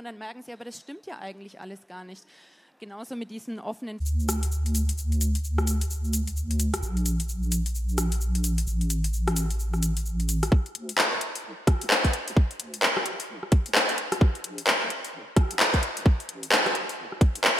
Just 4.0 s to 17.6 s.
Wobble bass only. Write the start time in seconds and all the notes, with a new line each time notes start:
Already playing: D2
6.83 A#1
8.67 A1
10.75 D2
11.12 D2
11.44 C2
11.81 D2
12.27 D2
12.60 D2
12.97 D2
13.29 C2
13.66 D2
14.12 D2
14.44 A#1
14.82 A#1
15.14 G1
15.51 A#1
15.97 A#1
16.29 A1
16.66 A1
16.98 G1
17.35 A1